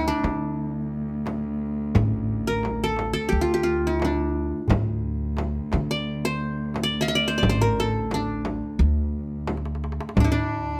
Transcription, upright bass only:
Already playing: D2
0.24 D3
1.95 A1
3.32 D2
4.70 D2
5.73 D3
7.43 A1
8.79 D2
10.17 D2

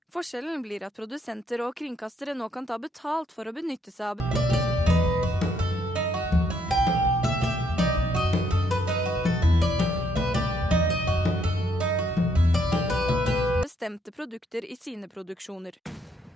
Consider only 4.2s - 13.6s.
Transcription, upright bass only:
Already playing: B1
4.77 E2
4.86 E2
5.05 B1
5.23 F#2
5.33 F#2
5.59 F#2
6.23 B1
6.32 D#2
6.50 E2
6.68 B1
6.77 B1
7.05 B1
7.69 E2
7.78 C2
7.97 B1
8.15 F#2
8.24 F#2
8.52 F#2
9.15 B1
9.24 B1
9.42 E2
9.61 B1
9.69 B1
9.97 B1
10.61 E2
10.71 E2
10.89 B1
11.08 F#2
11.17 F#2
11.44 F#2
12.09 B1
12.17 B1
12.35 E2
12.54 B1
12.63 B1
12.91 B1
13.54 E2

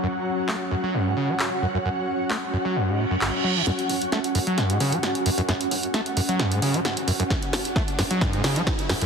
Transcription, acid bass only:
0.03 F#2
0.49 A3
0.71 F#2
0.83 F#3
0.94 F#2
1.06 G#2
1.17 C#3
1.29 F#3
1.62 F#2
1.74 F#2
1.85 F#2
2.30 A3
2.53 F#2
2.65 F#3
2.76 F#2
2.88 G#2
2.99 A2
3.11 F#2
3.21 F#1
3.44 F#3
3.56 E3
3.67 F#2
4.12 A3
4.35 F#2
4.47 F#3
4.58 F#2
4.70 G#2
4.80 C#3
4.92 F#3
5.26 F#2
5.38 F#2
5.48 F#2
5.94 A3
6.17 F#2
6.29 F#3
6.39 F#2
6.51 G#2
6.62 C#3
6.74 F#3
7.08 F#2
7.20 F#2
7.30 F#2
7.76 A3
7.98 F#2
8.11 F#3
8.21 F#2
8.33 G#2
8.44 C#3
8.56 F#3
8.90 F#2
9.01 F#2

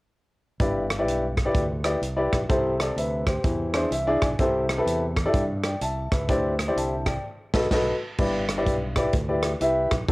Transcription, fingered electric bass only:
0.60 G1
1.07 B1
1.54 D2
2.02 C2
2.33 B1
2.49 C2
2.96 D2
3.44 E2
3.91 C2
4.22 B1
4.39 C2
4.86 E2
5.34 G2
5.81 C2
6.12 C#2
6.29 D2
6.76 C2
7.54 B1
7.71 B1
8.19 G1
8.67 B1
9.13 D2
9.61 C2
9.92 B1
10.08 C2

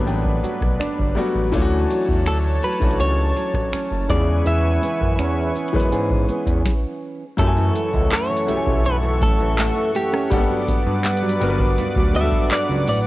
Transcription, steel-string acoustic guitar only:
Already playing: G2 F#3 B3
0.06 D4
0.43 F#3
0.80 D4
1.17 F#3
1.90 F#3
2.27 A3
2.63 F#3
3.00 C#4
3.36 F#3
3.73 C#4
4.09 E3
4.46 E3
4.82 B3
5.19 C#4
5.55 B3
5.92 G#4
6.29 B3
7.38 F#2
7.57 E3
7.75 A3
7.93 E3
8.11 A3
8.30 E3
8.48 A3
8.66 C#4
8.84 F#2
9.03 E3
9.21 A3
9.39 E3
9.58 A3
9.76 E3
9.94 A3
10.13 C#4
10.31 G2
10.50 F#3
10.68 B3
10.86 F#3
11.04 B3
11.23 F#3
11.41 B3
11.60 D4
11.78 G2
11.96 F#3
12.15 B3
12.33 F#3
12.51 B3
12.70 F#3
12.88 B3

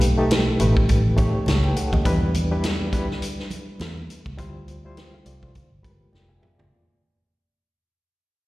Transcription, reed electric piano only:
Already playing: A3 D#4 G4 B4
0.17 A3 D#4 G4 A4
0.60 A3 C#4 G4 B4
0.67 D#4
1.17 A3 D#4 G4 C#5
1.47 C#5 A5
1.64 B4 G5
1.76 A4 F#5
1.93 G4 D#5
2.05 G3 D4 E4 B4
2.51 G3 D4 E4 B4
2.93 G3 D4 E4 B4
4.38 G3 E4 F4 C5
4.85 G3 E4 F4 C5
4.97 G5
5.14 A4 F5
5.26 F4 D5
5.42 E4 C5
5.83 G#3 F4 G4 A#4 B5
5.90 B4
6.13 F4 D5 G5
6.29 G#4 F5 G#5
6.42 G#4 E5
6.58 F4 D5

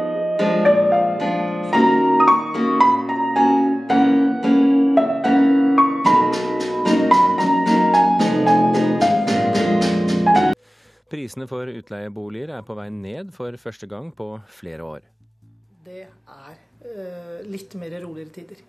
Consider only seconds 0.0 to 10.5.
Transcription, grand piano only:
Already playing: D#5
0.65 D5
0.92 F5
1.73 A#5
2.20 D#6
2.28 C#6
2.80 B5
3.09 A#5
3.36 G#5
3.90 F#5
4.97 E5
5.24 F#5
5.78 C#6
6.06 B5
7.11 B5
7.38 A#5
7.94 G#5
8.46 G#5
9.02 F5
10.26 G#5
10.36 F#5

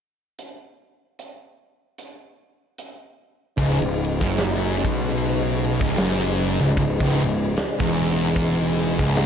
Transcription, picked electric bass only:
3.58 C#1
3.82 C#1
4.21 F#1
4.85 B1
5.81 C#1
5.97 F#1
6.61 C#1
6.77 C#1
7.01 C#1
7.24 C#1
7.80 E1
8.99 C#1

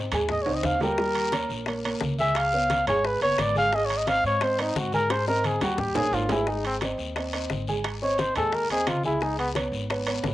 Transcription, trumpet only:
0.32 D#5
0.42 C#5
0.55 D#5
0.66 F5
0.83 A#4
2.20 E5
2.37 F5
2.87 C#5
3.06 B4
3.22 C#5
3.41 D5
3.58 F5
3.75 D#5
3.86 C#5
3.97 D#5
4.08 F5
4.27 C#5
4.43 C5
4.61 D#4
4.78 F#4
4.94 A#4
5.12 C5
5.28 A#4
5.47 G#4
5.63 F#4
5.80 G4
5.96 G#4
6.14 F4
6.32 E4
6.49 D#4
6.67 C4
8.03 C#5
8.20 C5
8.37 A4
8.55 A#4
8.71 G#4
8.88 F4
9.06 E4
9.23 D#4
9.39 B3

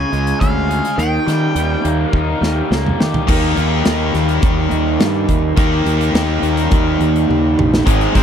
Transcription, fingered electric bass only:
0.13 C#2
0.41 D2
0.98 D#2
1.27 D#3
1.55 D#2
1.85 D#2
2.13 D#2
2.41 D#2
2.71 C#2
3.01 D#3
3.29 D#2
3.58 D#2
3.86 D#2
4.14 D#2
4.43 D#2
4.72 D#2
5.00 G2
5.29 D#2
5.57 D#2
5.86 D#2
6.14 D#2
6.42 D#2
6.72 D#2
7.01 D#2
7.29 D#2
7.59 A#1
7.87 G#1
8.15 G#1

